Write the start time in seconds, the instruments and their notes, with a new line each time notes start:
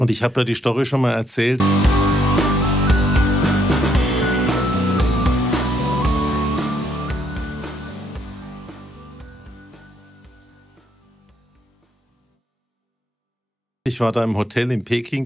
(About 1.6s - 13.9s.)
Already playing: overdriven electric guitar G2 D3 G3 B3 D4 G4, soft synth lead C#6
1.60 picked electric bass G2, overdriven electric guitar G3
1.83 picked electric bass G1, overdriven electric guitar G2 D3 G3 B3 D4 G4, kick, open hi-hat, tambourine
2.11 picked electric bass G1, tambourine
2.34 picked electric bass G1, overdriven electric guitar G2 D3 G3, soft synth lead D6, snare, open hi-hat, tambourine
2.62 picked electric bass G1, overdriven electric guitar G2 D3 G3, soft synth lead E6, tambourine
2.87 picked electric bass G1, overdriven electric guitar G2 D3 G3, soft synth lead F#6, kick, open hi-hat, tambourine
3.15 picked electric bass G1, overdriven electric guitar G2 D3 G3 B3 D4, kick, tambourine
3.42 picked electric bass G1, overdriven electric guitar G2 D3 G3 B3 D4, snare, tambourine
3.68 picked electric bass C#2, overdriven electric guitar G2 D3 G3, snare, tambourine
3.83 snare
3.94 picked electric bass B1, overdriven electric guitar B2 F#3 B3 D4 F#4, twelve-string acoustic guitar A3, kick, tambourine, crash
4.21 picked electric bass B1, twelve-string acoustic guitar D4, soft synth lead F#6, tambourine
4.47 picked electric bass B1, overdriven electric guitar B2 F#3 B3, twelve-string acoustic guitar A3, soft synth lead E6, snare, open hi-hat, tambourine
4.73 picked electric bass F#2, overdriven electric guitar B2 F#3 B3, twelve-string acoustic guitar A3, tambourine
4.98 picked electric bass A1, overdriven electric guitar B2 F#3 B3, twelve-string acoustic guitar F#4, soft synth lead D6, kick, open hi-hat, tambourine
5.25 picked electric bass B2, overdriven electric guitar F#3 B3 D4, twelve-string acoustic guitar D4, kick, tambourine
5.29 overdriven electric guitar B2
5.50 picked electric bass B1, overdriven electric guitar B2 F#3 B3, twelve-string acoustic guitar F#4, soft synth lead B5, snare, open hi-hat, tambourine
5.55 overdriven electric guitar B3 D4
5.77 picked electric bass C#2, overdriven electric guitar B2 F#3 B3, twelve-string acoustic guitar D4, tambourine
6.02 picked electric bass D2, overdriven electric guitar D3 A3 D4, twelve-string acoustic guitar A3, soft synth lead C#6, kick, open hi-hat, tambourine
6.06 overdriven electric guitar F#3 A3 D4 F#4
6.32 picked electric bass D2
6.56 picked electric bass D2, overdriven electric guitar D3 A3 D4, twelve-string acoustic guitar A3, soft synth lead D6, snare, open hi-hat, tambourine
6.83 picked electric bass D2, overdriven electric guitar D3 A3 D4, twelve-string acoustic guitar A3, tambourine
7.08 picked electric bass D2, overdriven electric guitar D3 A3 D4, twelve-string acoustic guitar F#4, soft synth lead F#6, kick, open hi-hat, tambourine
7.35 picked electric bass D2, overdriven electric guitar F#3 A3 D4, kick, tambourine
7.40 overdriven electric guitar D3
7.62 picked electric bass D2, overdriven electric guitar D3 F#3 A3 D4, twelve-string acoustic guitar F#4, snare, open hi-hat, tambourine
7.88 picked electric bass G2, overdriven electric guitar D3 A3 D4, twelve-string acoustic guitar C#4, tambourine
8.14 picked electric bass G1, overdriven electric guitar G2 D3 G3 B3 G4, kick, open hi-hat, tambourine
8.19 overdriven electric guitar D4
8.41 picked electric bass G1, twelve-string acoustic guitar B3, soft synth lead D6, tambourine
8.67 picked electric bass G1, overdriven electric guitar G2 D3 G3, snare, open hi-hat, tambourine
8.93 picked electric bass D2, overdriven electric guitar G2 D3 G3, twelve-string acoustic guitar B3, tambourine
9.19 picked electric bass E1, overdriven electric guitar G2 D3 G3, soft synth lead F#6, kick, open hi-hat, tambourine
9.45 picked electric bass G2, overdriven electric guitar G2 D3 G3 B3 D4, twelve-string acoustic guitar D4, kick, tambourine
9.71 picked electric bass G1, overdriven electric guitar G2 D3 G3 B3 D4, snare, open hi-hat, tambourine
9.98 picked electric bass G2, overdriven electric guitar G2 D3 G3, twelve-string acoustic guitar D4, tambourine
10.23 picked electric bass G1, overdriven electric guitar G2 D3 G3 B3 D4 G4, soft synth lead F#6, kick, open hi-hat, tambourine
10.51 picked electric bass G1, twelve-string acoustic guitar B3, tambourine
10.76 picked electric bass G1, overdriven electric guitar G2 D3 G3, soft synth lead E6, snare, open hi-hat, tambourine
11.02 picked electric bass G1, overdriven electric guitar G2 D3 G3, twelve-string acoustic guitar B3, soft synth lead D6, tambourine
11.28 picked electric bass G1, overdriven electric guitar G2 D3 G3, kick, open hi-hat, tambourine
11.55 picked electric bass G1, overdriven electric guitar G2 D3 G3 B3 D4, twelve-string acoustic guitar D4, kick, tambourine
11.81 picked electric bass G1, overdriven electric guitar G2 D3 G3 B3 D4, snare, open hi-hat, tambourine
12.07 picked electric bass B1, overdriven electric guitar G2 D3 G3, twelve-string acoustic guitar D4, tambourine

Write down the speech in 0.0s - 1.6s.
Und ich habe ja die Story schon mal erzählt.